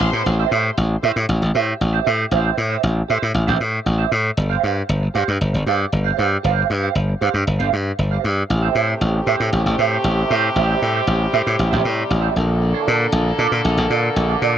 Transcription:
Already playing: french horn section B2 C3 G4, string section C5 C6
0.00 slap bass A1, muted clean electric guitar stroke
0.13 slap bass A2, clean electric guitar C4 G4 B4
0.26 slap bass A1, muted clean electric guitar stroke
0.40 clean electric guitar G4 C5 E5
0.51 slap bass A2, clean electric guitar G4 C5 E5
0.64 muted clean electric guitar stroke
0.77 slap bass A1
0.91 muted clean electric guitar stroke
1.03 slap bass A2, clean electric guitar G4 C5 E5
1.16 slap bass A2, muted clean electric guitar stroke
1.29 slap bass A1
1.41 slap bass A1, muted clean electric guitar stroke
1.54 slap bass A2, clean electric guitar G4 C5 E5
1.67 muted clean electric guitar stroke
1.80 slap bass A1, muted clean electric guitar stroke
1.93 clean electric guitar G4 C5 E5
2.04 slap bass A2, clean electric guitar G4 C5 E5
2.19 muted clean electric guitar stroke
2.31 slap bass A1, clean electric guitar G4 C5 E5
2.56 slap bass A2, muted clean electric guitar stroke
2.69 clean electric guitar G4 C5 E5
2.82 slap bass A1, muted clean electric guitar stroke
2.96 muted clean electric guitar stroke
3.08 slap bass A2, clean electric guitar G4 C5 E5
3.22 slap bass A2, muted clean electric guitar stroke
3.34 slap bass A1, muted clean electric guitar stroke
3.47 slap bass A1, clean electric guitar G4 C5 E5
3.60 slap bass A2, muted clean electric guitar stroke
3.72 muted clean electric guitar stroke
3.85 slap bass A1, muted clean electric guitar stroke
3.98 clean electric guitar G4 C5 E5
4.11 slap bass A2, muted clean electric guitar stroke
4.24 muted clean electric guitar stroke
4.37 slap bass G1, muted clean electric guitar stroke
4.50 clean electric guitar G4 C5 F5
4.63 slap bass G2, clean electric guitar G4 C5 F5
4.76 muted clean electric guitar stroke
4.89 slap bass G1
5.02 muted clean electric guitar stroke
5.14 slap bass G2, clean electric guitar G4 C5 F5
5.27 slap bass G2, muted clean electric guitar stroke
5.41 slap bass G1
5.53 slap bass G1, muted clean electric guitar stroke
5.66 slap bass G2, clean electric guitar G4 C5 F5
5.79 muted clean electric guitar stroke
5.92 slap bass G1, muted clean electric guitar stroke
6.04 clean electric guitar G4 C5 F5
6.17 slap bass G2, clean electric guitar G4 C5 F5
6.30 muted clean electric guitar stroke
6.43 slap bass G1, clean electric guitar G4 C5 F5
6.69 slap bass G2, muted clean electric guitar stroke
6.81 clean electric guitar G4 C5 F5
6.94 slap bass G1, muted clean electric guitar stroke
7.08 muted clean electric guitar stroke
7.21 slap bass G2, clean electric guitar G4 C5 F5
7.33 slap bass G2, muted clean electric guitar stroke
7.47 slap bass G1, muted clean electric guitar stroke
7.59 slap bass G1, clean electric guitar G4 C5 F5
7.73 slap bass G2, muted clean electric guitar stroke
7.85 muted clean electric guitar stroke
7.99 slap bass G1, muted clean electric guitar stroke
8.11 clean electric guitar G4 C5 F5
8.24 slap bass G2
8.37 muted clean electric guitar stroke
8.50 slap bass A1, french horn section C3 A3 G4, muted clean electric guitar stroke
8.63 clean electric guitar G4 C5 E5
8.75 slap bass A2, clean electric guitar G4 C5 E5
8.88 muted clean electric guitar stroke
9.01 slap bass A1
9.14 muted clean electric guitar stroke
9.26 slap bass A2, clean electric guitar G4 C5 E5
9.39 slap bass A2, muted clean electric guitar stroke
9.53 slap bass A1
9.66 slap bass A1, muted clean electric guitar stroke
9.78 slap bass A2, clean electric guitar G4 C5 E5
9.91 muted clean electric guitar stroke
10.04 slap bass A1, muted clean electric guitar stroke
10.17 clean electric guitar G4 C5 E5
10.30 slap bass A2, clean electric guitar G4 C5 E5
10.43 muted clean electric guitar stroke
10.56 slap bass A1, french horn section G3, clean electric guitar G4 C5 E5
10.81 slap bass A2, muted clean electric guitar stroke
10.94 clean electric guitar G4 C5 E5
11.07 slap bass A1, muted clean electric guitar stroke
11.19 muted clean electric guitar stroke
11.33 slap bass A2, clean electric guitar G4 C5 E5
11.45 slap bass A2, muted clean electric guitar stroke
11.58 slap bass A1, muted clean electric guitar stroke
11.71 slap bass A1, clean electric guitar G4 C5 E5
11.84 slap bass A2, muted clean electric guitar stroke
11.96 muted clean electric guitar stroke
12.09 slap bass A1, muted clean electric guitar stroke
12.21 clean electric guitar G4 C5 E5
12.35 slap bass A#1, french horn section D3 A#3 A4, muted clean electric guitar stroke
12.48 muted clean electric guitar stroke
12.60 muted clean electric guitar stroke
12.73 clean electric guitar F4 A4 D5
12.86 slap bass A#2, clean electric guitar F4 A4 D5
12.98 muted clean electric guitar stroke
13.12 slap bass A#1
13.25 muted clean electric guitar stroke
13.38 slap bass A#2, clean electric guitar F4 A4 D5
13.51 slap bass A#2, muted clean electric guitar stroke
13.65 slap bass A#1
13.77 slap bass A#1, muted clean electric guitar stroke
13.90 slap bass A#2, clean electric guitar F4 A4 D5
14.03 muted clean electric guitar stroke
14.16 slap bass A#1, muted clean electric guitar stroke
14.28 clean electric guitar F4 A4 D5
14.42 slap bass A#2, clean electric guitar F4 A4 D5

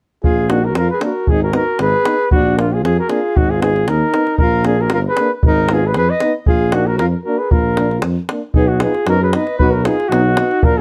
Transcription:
0.24 tuba A#1, alto saxophone F4, flugelhorn G#4, davul low
0.50 euphonium A#3, trombone D4, alto saxophone D#4, flugelhorn F#4, davul high
0.65 alto saxophone F#4, flugelhorn A#4
0.74 tuba F2, flugelhorn A#4, davul high
0.79 alto saxophone F4
0.90 alto saxophone G#4, flugelhorn B4
1.01 euphonium A#3, trombone D4, flugelhorn A#4, davul high
1.06 alto saxophone F#4
1.27 tuba G#1, alto saxophone D#4, flugelhorn G#4, davul low
1.43 alto saxophone F#4, flugelhorn A#4
1.53 euphonium B3, trombone D#4, flugelhorn A#4, davul high
1.58 alto saxophone F#4
1.79 tuba G#1, alto saxophone G#4, flugelhorn B4, davul high
2.04 euphonium B3, trombone D#4, davul high
2.31 tuba A#1, alto saxophone D4, flugelhorn F#4, davul low
2.56 euphonium A#3, trombone D4, alto saxophone D4, flugelhorn F4, davul high
2.72 alto saxophone F4, flugelhorn G#4
2.84 tuba F2, alto saxophone F4, flugelhorn G#4, davul high
2.99 alto saxophone F#4, flugelhorn A#4
3.08 euphonium A#3, trombone D4, alto saxophone F4, flugelhorn G#4, davul high
3.36 tuba G#1, alto saxophone D#4, flugelhorn F#4, davul low
3.50 alto saxophone F4, flugelhorn G#4
3.60 euphonium B3, trombone D#4, flugelhorn G#4, davul high
3.64 alto saxophone F4
3.76 davul high
3.88 tuba D#2, alto saxophone D#4, flugelhorn A#4, davul high
4.13 euphonium B3, trombone D#4, davul high
4.27 davul high
4.38 tuba A#1, alto saxophone F4, flugelhorn A#4, davul low
4.65 euphonium A#3, trombone D4, flugelhorn G#4, davul high
4.69 alto saxophone F4
4.81 alto saxophone F#4, flugelhorn A#4
4.90 tuba G1, alto saxophone F4, davul high
4.94 flugelhorn A#4
5.07 alto saxophone G#4, flugelhorn B4
5.17 euphonium A#3, trombone D4, davul high
5.43 tuba G#1, alto saxophone D#4, flugelhorn A#4, davul low
5.69 euphonium B3, trombone D#4, alto saxophone F4, davul high
5.73 flugelhorn G#4
5.85 alto saxophone G#4, flugelhorn B4
5.94 tuba F2, alto saxophone G#4, flugelhorn B4, davul high
6.09 alto saxophone B4, flugelhorn D#5
6.20 euphonium B3, trombone D#4, davul high
6.46 tuba A#1, alto saxophone F4, flugelhorn G#4, davul low
6.72 euphonium A#3, trombone D4, alto saxophone D#4, flugelhorn F#4, davul high
6.87 alto saxophone F#4, flugelhorn A#4
6.99 tuba F2, alto saxophone F4, flugelhorn A#4, davul high
7.24 euphonium A#3, trombone D4, alto saxophone F#4, flugelhorn A#4
7.38 alto saxophone G#4, flugelhorn B4
7.51 tuba A#1, alto saxophone F4, flugelhorn A#4, davul low
7.77 euphonium A#3, trombone D4, davul high
7.91 davul high
8.02 tuba F2, davul high
8.29 euphonium A#3, trombone D4, davul high
8.54 tuba B1, euphonium B3, alto saxophone D#4, trombone D#4, flugelhorn G#4, davul low
8.68 alto saxophone D#4, flugelhorn F#4
8.80 euphonium B3, trombone D#4, alto saxophone F4, flugelhorn G#4, davul high
8.95 davul high
9.07 tuba F#2, euphonium B3, trombone D#4, alto saxophone F#4, flugelhorn A#4, davul high
9.22 alto saxophone G#4, flugelhorn B4
9.33 euphonium B3, trombone D#4, alto saxophone B4, flugelhorn D#5, davul high
9.47 davul high
9.58 tuba B1, euphonium B3, trombone D#4, alto saxophone F#4, flugelhorn B4, davul low
9.71 flugelhorn A#4
9.76 alto saxophone F#4
9.85 euphonium B3, trombone D#4, alto saxophone F4, flugelhorn G#4, davul high
10.00 davul high
10.09 tuba B1, alto saxophone D#4, flugelhorn F#4, davul high
10.13 euphonium B3, trombone D#4
10.37 euphonium B3, trombone D#4, davul high
10.51 davul high
10.63 tuba A#1, euphonium A#3, trombone D4, alto saxophone F4, flugelhorn A#4, davul low

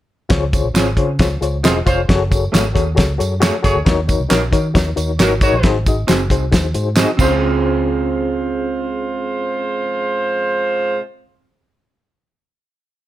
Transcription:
0.29 fingered electric bass C#2, reed electric piano C#3 F4 G#4 C5 C#5, kick, snare, closed hi-hat
0.53 reed electric piano F4 G#4 C5 C#5, kick, closed hi-hat, tambourine
0.64 fingered electric bass A#1
0.74 fingered electric bass G#1, clean electric guitar C4 F4 G#4, reed electric piano F4 G#4 C5 C#5, snare, clap, closed hi-hat, tambourine
0.97 fingered electric bass C#3, reed electric piano F4 G#4 C5 C#5, kick, closed hi-hat
1.19 fingered electric bass C#2, reed electric piano F4 G#4 C5 C#5, kick, snare, closed hi-hat, tambourine
1.41 fingered electric bass C#2, reed electric piano F4 G#4 C5 C#5, closed hi-hat, tambourine
1.63 fingered electric bass E1, horn section G#3 F4 C5, clean electric guitar C4 F4 G#4, reed electric piano F4 G#4 C5 D#5, snare, clap, closed hi-hat, tambourine
1.86 fingered electric bass F1, horn section G#3 F4 C5, reed electric piano F4 G#4 C5 C#5, kick, closed hi-hat, tambourine
2.09 fingered electric bass F#1, reed electric piano F#4 G#4 A4 C#5, kick, snare, closed hi-hat
2.30 reed electric piano F#4 G#4 A4 C#5, kick, closed hi-hat, tambourine
2.52 fingered electric bass G#1, clean electric guitar A3 C#4 G#4, reed electric piano F#4 G#4 A4 C#5, snare, clap, closed hi-hat, tambourine
2.73 fingered electric bass D#2, reed electric piano F#4 G#4 A4 C#5, kick, closed hi-hat, tambourine
2.95 fingered electric bass C#2, reed electric piano F#4 G#4 A4 C#5, kick, snare, closed hi-hat
3.00 tambourine
3.18 fingered electric bass F#2, reed electric piano F#4 G#4 A4 C#5, closed hi-hat, tambourine
3.40 horn section A3 G#4 C#5, clean electric guitar A3 C#4 G#4, reed electric piano F#4 G#4 A4 C#5, snare, clap, closed hi-hat, tambourine
3.62 fingered electric bass F#1, horn section A3 G#4 C#5, reed electric piano F#4 G#4 A4 C#5, kick, snare, closed hi-hat, tambourine
3.76 fingered electric bass D2
3.85 fingered electric bass D#2, reed electric piano D#3 D#4 F#4 A#4 C#5, kick, snare, closed hi-hat, tambourine
4.07 reed electric piano D#4 F#4 A#4 C#5, kick, closed hi-hat, tambourine
4.20 fingered electric bass C2
4.29 fingered electric bass A#1, clean electric guitar C#4 F#4 A#4, reed electric piano D#4 F#4 A#4 C#5, snare, clap, closed hi-hat, tambourine
4.52 fingered electric bass D#3, reed electric piano D#4 F#4 A#4 C#5, kick, closed hi-hat, tambourine
4.74 fingered electric bass D#2, reed electric piano D#4 F#4 A#4 C#5, kick, snare, closed hi-hat, tambourine
4.96 fingered electric bass D#2, reed electric piano D#4 F#4 A#4 C#5, closed hi-hat, tambourine
5.19 fingered electric bass G#1, horn section A#3 F#4 C#5, clean electric guitar C#4 F#4 A#4, reed electric piano D#4 F#4 A#4 C#5, snare, clap, closed hi-hat, tambourine
5.41 horn section G#3 F#4 C#5, reed electric piano D#4 F#4 A#4 C#5, kick, closed hi-hat, tambourine
5.52 fingered electric bass A#1
5.63 fingered electric bass G#1, reed electric piano G#2 D#4 F#4 G#4 C5, kick, snare, closed hi-hat
5.86 reed electric piano D#4 F#4 G#4 D#5, kick, closed hi-hat, tambourine
6.07 fingered electric bass F#1, clean electric guitar C4 F#4 G#4, reed electric piano D#4 F#4 G#4 C5, snare, clap, closed hi-hat, tambourine
6.30 fingered electric bass C2, reed electric piano D#4 F#4 G#4 C5, kick, closed hi-hat, tambourine
6.51 fingered electric bass D#2, reed electric piano D#4 F#4 G#4 C5, kick, snare, closed hi-hat, tambourine
6.74 fingered electric bass G#2, reed electric piano D#4 F#4 G#4 C5, closed hi-hat, tambourine
6.96 horn section G#3 F#4 C5, clean electric guitar C4 F#4 G#4, reed electric piano D#4 F#4 G#4 D#5, snare, clap, closed hi-hat, tambourine
7.16 reed electric piano C#2 C#4 F4 G#4, fingered electric bass C#2, horn section G#3 F4 C5, clean electric guitar C4 F4, kick, crash, tambourine
7.21 clean electric guitar G#4, reed electric piano C5

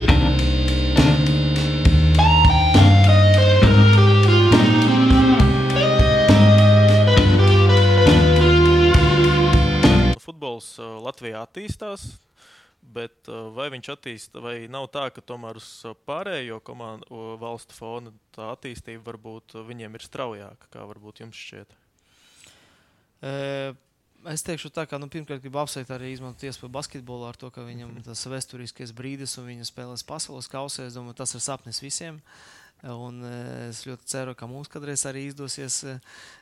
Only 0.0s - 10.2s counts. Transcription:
0.08 fingered electric bass C2, clean electric guitar C3 D#3 A#3 D4, tonewheel organ A#3 D4 D#4 C5, kick, ride
0.39 ride
0.68 ride
0.96 fingered electric bass D2, clean electric guitar C3 D#3 A#3 D4, snare, ride
1.26 ride
1.56 snare, ride
1.85 fingered electric bass D#2, kick, ride
2.15 ride
2.19 lead electric guitar A#5
2.45 kick, ride
2.50 lead electric guitar G5
2.74 fingered electric bass G2, clean electric guitar C3 D#3 A#3 D4, snare, ride
2.79 lead electric guitar F5
3.04 ride
3.09 lead electric guitar D#5
3.34 ride
3.38 lead electric guitar C5
3.62 clean electric guitar G#2 G3 C4 D#4, fingered electric bass G#2, horn section G3 G#3 C4 G4, tonewheel organ G#3 D#4 G4 C5, kick, ride
3.67 lead electric guitar A#4
3.93 ride
3.98 lead electric guitar G4
4.23 ride
4.28 lead electric guitar F4
4.51 clean electric guitar G#2 G3 C4 D#4, fingered electric bass A#2, snare, ride
4.57 lead electric guitar D#4
4.82 ride
4.88 lead electric guitar C4
5.11 kick, snare, ride
5.40 fingered electric bass C3, kick, ride
5.70 ride
5.76 lead electric guitar D#5
5.99 kick, ride
6.28 fingered electric bass G#2, clean electric guitar G#2 G3 C4 D#4, snare, ride
6.58 ride
6.88 snare, ride
7.07 lead electric guitar B4
7.17 clean electric guitar G2 F3 B3 D4, fingered electric bass G2, horn section F3 G3 B3 F4, tonewheel organ G3 D4 F4 B4, kick, ride
7.39 lead electric guitar G4
7.47 ride
7.69 lead electric guitar B4
7.77 ride
7.98 lead electric guitar B4
8.06 fingered electric bass D#2, clean electric guitar G2 F3 B3 D4, snare, ride
8.36 ride
8.41 lead electric guitar F4
8.65 ride
8.94 fingered electric bass D2, kick, ride
9.24 ride
9.53 kick, ride
9.83 fingered electric bass B1, clean electric guitar G2 F3 B3 D4, snare, ride

